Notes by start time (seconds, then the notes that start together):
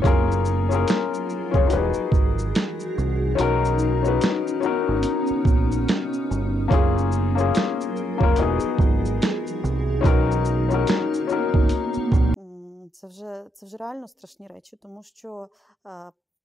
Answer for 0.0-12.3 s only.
0.02 F#1 F#3 C#4 F4 G#4 A#4, kick, closed hi-hat, shaker
0.07 A#4
0.32 shaker
0.45 shaker
0.69 C#4 F4 G#4, shaker
0.75 A#4
0.88 finger snap, snare, closed hi-hat, shaker
1.14 shaker
1.29 shaker
1.51 F1 C#4 F4 G#4, kick, shaker
1.56 C#5
1.67 D#4 F#4 G4, closed hi-hat, shaker
1.71 E1 E3 D#4 F#4 G#4 B4
1.77 G#4
1.94 shaker
2.12 G#1, kick, shaker
2.39 shaker
2.55 finger snap, snare, closed hi-hat, shaker
2.80 shaker
2.98 C2, shaker
3.35 B1 B3 C#4 D#4 F#4, closed hi-hat, shaker
3.41 A#4
3.65 shaker
3.79 shaker
4.02 C#4 D#4 F#4, shaker
4.08 B4
4.21 finger snap, snare, closed hi-hat, shaker
4.47 shaker
4.60 C#4 D#4 F#4, shaker
4.66 A#4
4.89 G#1
5.03 closed hi-hat, shaker
5.27 muted fingered electric bass stroke, shaker
5.45 A#1, kick, shaker
5.72 shaker
5.88 finger snap, snare, closed hi-hat, shaker
6.13 shaker
6.31 G1, shaker
6.68 F#1 F#3 A#3 C#4 F4 G#4 A#4, kick, closed hi-hat, shaker
6.74 G#4
6.98 shaker
7.12 shaker
7.35 A#3 C#4 F4, shaker
7.40 G#4
7.55 finger snap, snare, closed hi-hat, shaker
7.81 shaker
7.96 shaker
8.18 F1 A#3 C#4 F4, kick
8.23 A#4
8.36 E1 E3 B3 D#4 F#4, closed hi-hat, shaker
8.42 G#4
8.60 shaker
8.78 G#1, kick, shaker
9.05 shaker
9.22 finger snap, snare, closed hi-hat, shaker
9.47 shaker
9.64 C2, shaker
10.01 A#3 B3 C#4 D#4 F#4, kick
10.05 B1 A#4, closed hi-hat, shaker
10.31 shaker
10.45 shaker
10.69 C#4 D#4 F#4, shaker
10.74 A#4
10.87 finger snap, snare, closed hi-hat, shaker
11.14 shaker
11.27 C#4 D#4 F#4, shaker
11.32 A#4
11.54 G#1, kick
11.69 closed hi-hat, shaker
11.93 muted fingered electric bass stroke, shaker
12.12 A#1, kick, shaker